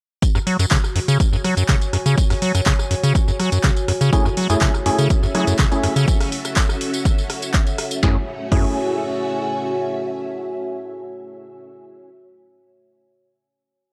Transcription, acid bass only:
0.35 F#2
0.47 F#3
0.59 F#2
0.71 C#3
0.96 F#2
1.08 C#3
1.33 F#2
1.44 F#3
1.57 F#2
1.69 C#3
1.93 F#2
2.06 C#3
2.30 F#2
2.42 F#3
2.55 F#2
2.66 C#3
2.91 F#2
3.03 C#3
3.28 F#2
3.40 F#3
3.52 F#2
3.64 C#3
3.88 F#2
4.01 C#3
4.25 F#2
4.37 F#3
4.50 F#2
4.62 C#3
4.86 F#2
4.99 C#3
5.23 F#2
5.35 F#3
5.47 F#2
5.59 C#3
5.84 F#2
5.96 C#3
8.03 F#2
8.52 F#2

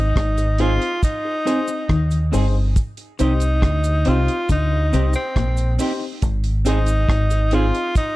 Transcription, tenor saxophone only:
Already playing: D#4
0.60 F4
1.04 D#4
3.22 D#4
4.08 F4
4.52 D#4
5.16 C4
6.69 D#4
7.54 F4
7.97 D#4

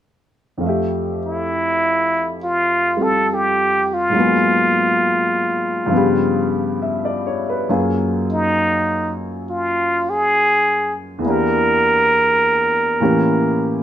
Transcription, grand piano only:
0.58 F2 F3
0.63 A3 E5
0.69 G4
2.97 G3 C4 F4 A4
4.10 G#2 F#3
4.15 A#3 B3
4.20 G#4
5.86 G2 F3
5.92 C#3 B3
5.97 G4
6.82 E5
7.05 D5
7.27 C#5
7.49 B4
7.69 F#2 F#3 A#3 F4 G#4
11.19 E2 E3
11.25 A#3 D4
11.30 G4
13.00 A2 E3 A#3 C#4 G4

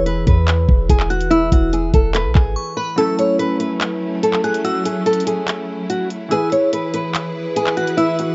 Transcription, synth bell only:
1.10 F#6
1.31 E6
2.56 C#6
2.77 B5
2.98 E6
4.44 F#6
4.65 E6
6.31 E6
7.77 F#6
7.98 E6

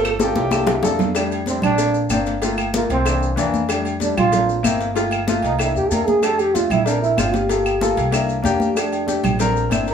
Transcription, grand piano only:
Already playing: A#3 C4 F4 A4
0.19 A#3 C4 F4 A4
0.52 A#3 D4 E4 A4
0.83 A#3 D4 E4 A4
1.15 G3 A3 D4
1.47 G3 A3 D4
1.77 A#3 C4 D4
2.10 A#3 C4 D4
2.42 A3 A#3 F4
2.74 A3 A#3 F4
3.06 E3 A#3 D4
3.36 E3 A#3 D4
3.69 G3 A3 D4
4.00 G3 A3 D4
4.32 A#3 C4 D4
4.63 A#3 C4 E4
4.95 A3 A#3 F4
5.27 A3 A#3 F4
5.60 A#3 D4 E4
5.90 A#3 D4 E4
6.22 A3 D4 G4
6.54 A3 D4 F4
6.86 C4 D4 A#4
7.17 C4 D4 F4
7.49 A#3 F4 A4
7.81 A#3 F4 A4
8.11 A#3 D4 E4
8.42 A#3 D4 G4
8.75 A3 D4 G4
9.07 A3 D4 G4
9.39 C4 D4 A#4
9.70 C4 D4 E4

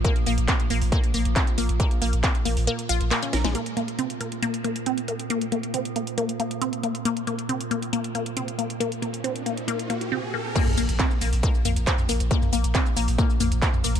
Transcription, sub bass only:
0.27 A#1
0.38 A#1
0.70 A#1
0.82 A#1
1.14 A#1
1.25 A#1
1.58 A#1
1.69 A#1
2.02 A#1
2.13 A#1
2.46 A#1
2.57 A#1
2.89 A#1
3.01 A#1
3.33 A#1
3.44 A#1
10.78 A#1
10.89 A#1
11.21 A#1
11.33 A#1
11.65 A#1
11.76 A#1
12.09 A#1
12.20 A#1
12.53 A#1
12.64 A#1
12.97 A#1
13.08 A#1
13.40 A#1
13.52 A#1
13.84 A#1
13.96 A#1

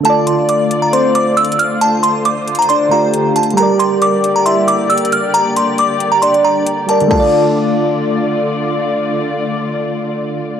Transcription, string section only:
0.05 D3 A3 F4 D5
1.81 C5
3.58 A#3 G4 D5
7.11 D3 A3 F4 D5

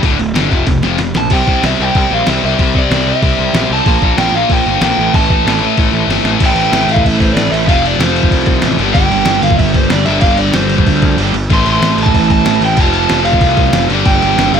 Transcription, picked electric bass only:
0.03 D1
0.19 D1
0.35 G1
0.51 F1
0.68 F1
0.83 F1
0.98 F1
1.16 A#1
1.31 C2
1.47 C2
1.63 C2
1.79 C2
1.95 C2
2.11 A#1
2.28 C2
2.44 C2
2.59 C2
2.91 C2
3.22 C2
3.39 C2
3.54 A#1
3.70 C2
3.86 A#1
4.01 A#1
4.18 A#1
4.33 A#1
4.50 A#1
4.66 G1
4.81 A#1
4.98 A1
5.14 A1
5.45 A1
5.78 A1
5.92 A1
6.08 G1
6.24 A1
6.41 A1
6.54 A1
6.72 A1
6.88 A1
7.05 A1
7.35 A1
7.51 A1
7.67 F1
7.98 F1
8.31 C2
8.63 A1
8.79 G1
8.95 G1
9.11 G1
9.26 G1
9.43 G1
9.59 G1
9.91 G1
10.08 G1
10.22 G1
10.54 G1
10.87 D2
11.17 G1
11.33 G1
11.51 A1
11.65 A1
11.81 A1
11.97 A1
12.15 A1
12.46 A1
12.61 A1
12.77 F1
13.10 F1
13.40 C2
13.73 F1
13.89 G1
14.06 G1
14.23 G1
14.37 G1
14.53 G1

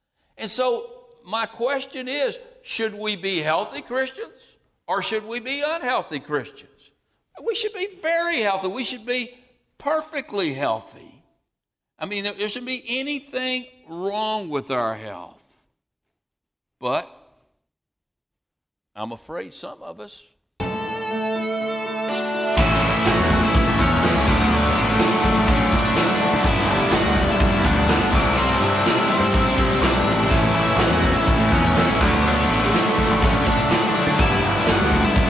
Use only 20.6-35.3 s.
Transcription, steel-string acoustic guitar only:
Already playing: A3 A4
20.62 D3
20.87 D3
21.11 A3
21.36 E4
21.61 D3
21.86 A3
22.11 F#4
22.34 E4

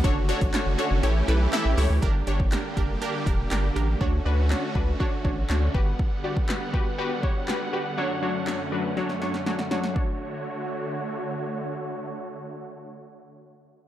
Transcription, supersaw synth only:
Already playing: D3
0.04 A3 C#4 F#4
1.03 E3 G4
2.03 D3 G3 A#3 G4
4.01 D3 A3 C#4 F#4
5.75 G3 B3 F#5
7.98 F#2 A3 C#4
9.96 D3 A3 F#4 C#5

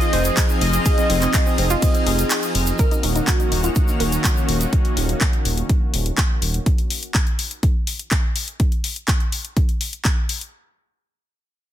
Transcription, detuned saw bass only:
0.13 F1
0.61 F1
1.10 F1
1.58 F1
2.07 F1
2.55 F1
3.03 D#1
3.52 D#1
4.00 D#1
4.49 D#1
4.97 D#1
5.45 D#1
5.94 D#1
6.42 D#1

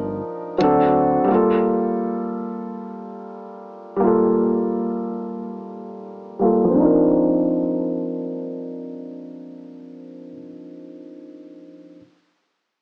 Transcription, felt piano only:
Already playing: F3 D4 D#4 A#4
0.58 F#3 C4 D4
0.63 A4
1.24 G3 A#3
1.31 F4 A4
3.96 G3 A#3
4.04 F4 A4
6.39 G3 A#3 F4
6.45 A4
6.64 F3
6.70 C4
6.75 D4
6.80 D#4
6.85 A#4

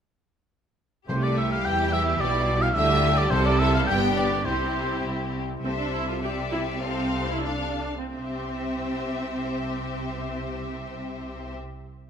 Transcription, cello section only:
1.10 C3
1.67 E3
2.22 B2
2.76 D3
3.32 C3
3.88 G2
4.46 C3
5.05 C2
5.65 C3
8.16 C3

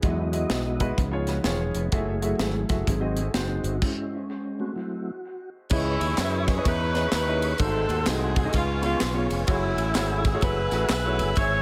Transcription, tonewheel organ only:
0.01 F#3 G#3 B3 E4 F#4 D#5
0.98 F3 B3 D#4
1.93 A3 E4 G#4
2.23 F#3 A3 E4
2.87 F#3 C4 D#4 G#4
3.36 C4 D#4 F#4
3.81 G#3 C#4 E4
4.60 A3 C4 F#4
4.76 F#3 A3 C4 E4
5.71 B4 C#5 D#5 C#6
7.60 F#4 F#5 G#5 C6
8.54 B4 F5 C#6
9.48 G#4 F#5 E6
11.37 C#5 E5

